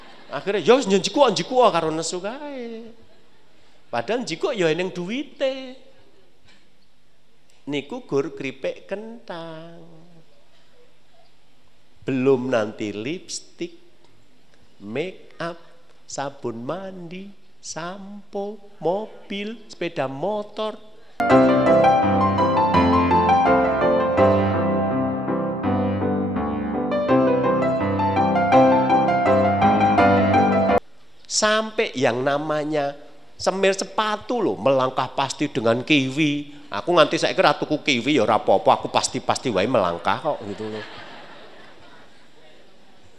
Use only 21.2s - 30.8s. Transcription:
21.30 21.60 C3 loud
21.30 21.51 E4 medium
21.30 21.47 G4 medium
21.30 21.47 C5 loud
21.30 21.48 E5 loud
21.49 21.66 D5 medium
21.66 21.86 E3 medium
21.66 21.86 G3 medium
21.66 21.86 C4 medium
21.66 21.84 E5 loud
21.84 22.18 G5 loud
22.03 22.33 G2 medium
22.21 22.38 C6 medium
22.38 22.58 E3 medium
22.38 22.58 G3 medium
22.38 22.58 C4 medium
22.38 22.56 B5 loud
22.57 22.74 A5 loud
22.74 23.04 F2 loud
22.74 22.95 A3 medium
22.74 22.92 B5 loud
22.93 23.10 C6 loud
23.11 23.30 F3 medium
23.11 23.31 A3 medium
23.11 23.31 C4 medium
23.11 23.28 A5 loud
23.29 23.46 G5 loud
23.45 23.77 C2 medium
23.45 23.63 A4 medium
23.45 23.63 C5 medium
23.45 23.64 F5 loud
23.64 23.82 E5 medium
23.81 24.02 F3 soft
23.81 24.02 A3 medium
23.81 24.02 C4 medium
23.81 24.00 D5 medium
24.00 24.17 C5 medium
24.17 24.49 G2 loud
24.17 26.69 G4 medium
24.17 26.69 C5 medium
24.17 26.68 E5 loud
24.54 24.74 E3 soft
24.54 24.74 G3 medium
24.54 24.75 C4 medium
24.91 25.22 C3 medium
25.28 25.47 E3 medium
25.28 25.48 G3 medium
25.28 25.48 C4 medium
25.63 25.94 G2 medium
25.63 25.85 B3 medium
26.01 26.20 D3 medium
26.01 26.21 G3 soft
26.01 26.21 B3 medium
26.36 26.67 D2 medium
26.73 26.93 D3 soft
26.73 26.93 G3 soft
26.73 26.94 B3 medium
26.91 27.09 D5 medium
27.08 27.39 C3 medium
27.08 27.26 E4 medium
27.08 27.26 G4 medium
27.08 27.27 C5 medium
27.27 27.45 B4 medium
27.44 27.64 E3 medium
27.44 27.64 G3 medium
27.44 27.65 C4 medium
27.44 27.62 C5 medium
27.62 27.97 E5 loud
27.80 28.11 G2 medium
27.99 28.17 A5 medium
28.16 28.36 E3 medium
28.16 28.37 G3 medium
28.16 28.37 C4 medium
28.16 28.35 G5 medium
28.35 28.53 F5 medium
28.52 28.83 C3 loud
28.52 28.74 E4 medium
28.52 28.70 C5 medium
28.52 28.70 E5 medium
28.52 28.71 G5 loud
28.72 28.90 A5 medium
28.90 29.10 E3 soft
28.90 29.10 G3 medium
28.90 29.10 C4 medium
28.90 29.08 G5 loud
29.08 29.26 F5 loud
29.26 29.56 G2 medium
29.26 29.43 G4 medium
29.26 29.43 C5 medium
29.26 29.44 E5 loud
29.44 29.62 F5 medium
29.62 29.91 G#1 medium
29.62 29.91 G#2 medium
29.62 29.79 G5 loud
29.80 29.98 G5 loud
29.98 30.28 G2 loud
29.98 30.19 B3 medium
29.98 30.15 B4 loud
29.98 30.15 D5 medium
29.98 30.16 F5 loud
30.17 30.34 E5 medium
30.34 30.53 D3 medium
30.34 30.54 G3 medium
30.34 30.54 B3 medium
30.34 30.51 G5 loud
30.52 30.70 E5 medium
30.69 30.78 D2 medium
30.69 30.78 B4 medium
30.69 30.78 D5 medium
30.69 30.78 F5 medium

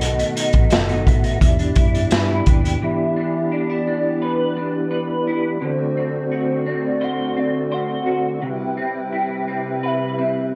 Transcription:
0.00 0.22 B1 medium
0.00 1.49 B2 medium
0.00 1.39 D#3 medium
0.00 1.40 A3 medium
0.00 1.37 B3 medium
0.00 0.35 D#4 medium
0.00 1.38 F#4 medium
0.00 1.39 A4 medium
0.00 0.71 B4 medium
0.00 1.09 D#5 loud
0.00 1.40 F#5 medium
0.00 closed hi-hat medium
0.18 0.54 B3 medium
0.18 closed hi-hat soft
0.36 0.88 D#4 medium
0.36 closed hi-hat medium
0.53 0.68 A1 medium
0.53 1.06 B3 medium
0.53 kick medium
0.53 closed hi-hat soft
0.70 1.07 F#1 medium
0.70 1.48 A4 medium
0.70 snare loud
0.70 closed hi-hat medium
0.89 1.22 D#4 medium
0.89 closed hi-hat soft
1.06 1.35 A1 medium
1.06 1.59 B3 medium
1.06 2.47 E5 loud
1.06 kick medium
1.06 closed hi-hat medium
1.24 1.48 D#4 medium
1.24 closed hi-hat soft
1.39 1.70 E2 medium
1.39 2.78 B3 medium
1.39 2.80 D4 medium
1.39 2.80 E4 medium
1.39 2.79 E4 medium
1.39 2.80 G4 medium
1.39 kick medium
1.39 closed hi-hat medium
1.44 2.81 D5 medium
1.59 1.94 D4 medium
1.59 closed hi-hat soft
1.75 2.05 F#2 medium
1.75 2.30 E4 medium
1.75 kick loud
1.75 closed hi-hat medium
1.95 2.47 D4 medium
1.95 closed hi-hat soft
2.11 2.40 G2 medium
2.11 4.21 B4 medium
2.11 snare loud
2.11 closed hi-hat medium
2.30 2.64 E4 medium
2.46 2.75 D#2 medium
2.46 3.16 D4 medium
2.46 2.85 G5 loud
2.46 kick medium
2.46 closed hi-hat medium
2.64 3.19 E4 medium
2.64 closed hi-hat medium
2.80 5.61 E3 medium
2.80 5.60 E3 medium
2.80 5.58 B3 medium
2.80 5.60 B3 medium
2.80 5.60 D4 medium
2.80 5.59 E4 medium
2.80 5.60 G4 medium
2.80 3.52 E5 loud
2.85 5.60 D5 medium
3.16 3.52 D4 medium
3.52 3.70 D4 medium
3.52 4.25 D5 loud
3.70 5.26 E4 soft
3.87 4.56 D4 medium
4.22 4.90 B4 medium
4.22 5.28 B4 loud
4.57 5.97 D4 medium
4.91 5.69 B4 medium
5.27 5.70 E4 medium
5.27 5.61 B4 medium
5.60 8.43 D3 medium
5.60 8.41 D3 medium
5.60 8.41 A3 medium
5.60 8.38 C4 medium
5.60 8.41 C4 medium
5.60 8.39 F#4 medium
5.60 8.41 F#4 medium
5.60 8.40 A4 medium
5.60 6.69 C5 loud
5.65 8.41 D5 medium
5.97 6.66 C4 medium
6.32 8.05 F#4 medium
6.66 7.36 C4 medium
6.66 7.05 D5 medium
7.01 7.71 C5 medium
7.01 7.41 F#5 loud
7.37 8.77 C4 medium
7.37 7.75 D5 medium
7.72 9.83 C5 medium
7.72 8.43 F#5 loud
8.06 8.50 F#4 medium
8.42 10.55 C3 medium
8.42 10.55 G3 medium
8.42 10.55 C4 medium
8.42 10.55 E4 medium
8.42 10.55 G4 medium
8.42 10.55 B4 medium
8.42 9.86 G5 loud
8.47 10.55 E5 medium
8.77 9.47 C4 medium
9.12 10.55 E4 medium
9.48 10.17 C4 medium
9.83 10.54 B4 medium
9.83 10.55 E5 loud
10.19 10.55 C4 medium

